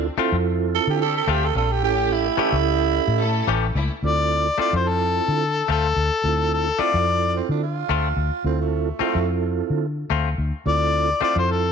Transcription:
Already playing: string section C4 D4
0.17 clean electric guitar A3 C4 F4, tonewheel organ C4 E4 F4 A4, muted fingered electric bass stroke
0.32 fingered electric bass F2
0.75 tenor saxophone A4
0.87 fingered electric bass D3, tenor saxophone G4
1.00 string section C4 D4 G4, tenor saxophone A4
1.17 tenor saxophone A4
1.27 fingered electric bass D2, clean electric guitar A3 C4 F4, tenor saxophone G4
1.45 tenor saxophone A4
1.54 fingered electric bass A#1, string section C4 D4 F4, tenor saxophone A4
1.72 tenor saxophone G4
1.82 fingered electric bass A1, string section A3 C#4 G4, tonewheel organ C#4 E4 G4 A4, tenor saxophone G4
2.12 tenor saxophone E4
2.37 clean electric guitar E3 A3 C#4 G4, tonewheel organ C#4 E4 G4 A4, muted fingered electric bass stroke
2.52 fingered electric bass C#2
3.08 fingered electric bass A2
3.19 string section A3 C#4 A4
3.47 fingered electric bass A1, clean electric guitar E3 A3 C#4 G4
3.75 fingered electric bass C#2, string section A3 C#4 E4
4.03 fingered electric bass D2, tonewheel organ C4 E4 F4 A4, harmonica D5
4.58 clean electric guitar A3 C4 F4, tonewheel organ C4 E4 F4 A4, harmonica D5, muted fingered electric bass stroke
4.73 fingered electric bass F2, harmonica C5
4.88 harmonica A4
5.28 fingered electric bass D3
5.68 fingered electric bass D2, clean electric guitar A3 C4 F4, harmonica A4
5.96 fingered electric bass D2
6.24 fingered electric bass D2, tonewheel organ C4 E4 F4 A4
6.54 harmonica A4
6.79 clean electric guitar A3 C4 F4, tonewheel organ C4 E4 F4 A4, harmonica D5, muted fingered electric bass stroke
6.94 fingered electric bass F2
7.36 tenor saxophone C4
7.49 fingered electric bass D3, tenor saxophone D4
7.63 tenor saxophone F4
7.89 fingered electric bass D2, clean electric guitar A3 C4 F4
8.17 fingered electric bass D2
8.44 fingered electric bass D2, tonewheel organ C4 E4 F4 A4, tenor saxophone C4
8.62 tenor saxophone A3
8.99 clean electric guitar A3 C4 F4, tenor saxophone A3, tonewheel organ C4 E4 F4 A4, muted fingered electric bass stroke
9.15 fingered electric bass F2
9.70 fingered electric bass D3
10.10 fingered electric bass D2, clean electric guitar A3 C4 F4
10.38 fingered electric bass D2
10.66 fingered electric bass D2, tonewheel organ C4 E4 F4 A4, harmonica D5
11.21 clean electric guitar A3 C4 F4, tonewheel organ C4 E4 F4 A4, harmonica D5, muted fingered electric bass stroke
11.36 fingered electric bass F2, harmonica C5
11.51 harmonica A4

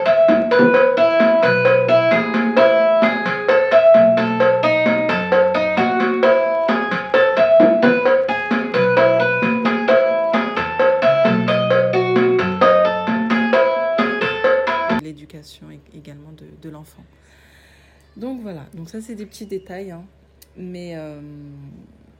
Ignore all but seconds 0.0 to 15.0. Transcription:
0.06 upright bass D#2, cuban tres E5, cowbell, high conga
0.28 upright bass E2, cowbell, high bongo, high conga
0.51 cuban tres B4, cowbell
0.59 low bongo
0.74 cowbell, high conga
0.97 cuban tres E4, high conga
1.20 cowbell, high conga
1.43 upright bass B1, cuban tres B4, cowbell, high conga
1.65 cowbell, high conga
1.88 cuban tres E4, high conga
2.11 upright bass A1, cuban tres G#4, cowbell, high conga
2.34 cowbell, high conga
2.57 cuban tres E4, cowbell, high conga
2.80 high conga
3.02 cuban tres G#4, cowbell, high conga
3.25 upright bass E2, cowbell, high conga
3.48 cuban tres A4, cowbell, high conga
3.71 cuban tres E5, cowbell, high conga
3.94 upright bass B1, cowbell, high conga
4.17 cuban tres A4, cowbell, high conga
4.40 cowbell
4.63 cuban tres D#4, high conga
4.86 cowbell, high conga
5.08 upright bass F#2, cuban tres A4, cowbell, high conga
5.31 cowbell, high conga
5.54 cuban tres D#4, high conga
5.77 upright bass A1, cuban tres F#4, cowbell, high conga
6.00 cowbell, high conga
6.23 cuban tres E4, cowbell, high conga
6.46 high conga
6.68 cuban tres G#4, cowbell, high conga
6.91 upright bass E2, cowbell, high conga
7.14 cuban tres A4, cowbell, high conga
7.37 upright bass D#2, cuban tres E5, cowbell, high conga
7.60 upright bass E2, cowbell, high bongo, high conga
7.82 cuban tres B4, cowbell, low bongo
8.05 cowbell, high conga
8.28 cuban tres G#4, high conga
8.51 cowbell, high conga
8.74 upright bass B1, cuban tres B4, cowbell, high conga
8.97 cuban tres E4, cowbell, high conga
9.20 cuban tres B4, high conga
9.42 upright bass A1, cowbell, high conga
9.65 cuban tres G#4, cowbell, high conga
9.88 cuban tres E4, cowbell, high conga
10.11 high conga
10.33 cuban tres G#4, cowbell, high conga
10.56 upright bass E2, cuban tres A4, cowbell, high conga
10.79 cowbell, high conga
11.02 upright bass C#2, cuban tres E4, cowbell, high conga
11.25 upright bass B1, cuban tres A4, cowbell, high conga
11.48 cuban tres D#5, cowbell
11.70 cowbell, high conga
11.93 cuban tres F#4, high conga
12.16 cowbell, high conga
12.39 upright bass F#2, cuban tres A4, cowbell, high conga
12.61 cuban tres D#4, cowbell, high conga
12.84 cuban tres A4, high conga
13.07 upright bass A1, cowbell, high conga
13.30 cuban tres G#4, cowbell, high conga
13.53 cuban tres E4, cowbell, high conga
13.76 high conga
13.98 cuban tres G#4, cowbell, high conga
14.21 upright bass E2, cuban tres A4, cowbell, high conga
14.44 cowbell, high conga
14.67 cuban tres E4, cowbell, high conga
14.89 upright bass E2, cuban tres A4, cowbell, high conga

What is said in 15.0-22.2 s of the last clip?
l'éducation également de, l'enfant. Donc voilà, donc ça c'est des petits détails. Hein. Mais euh,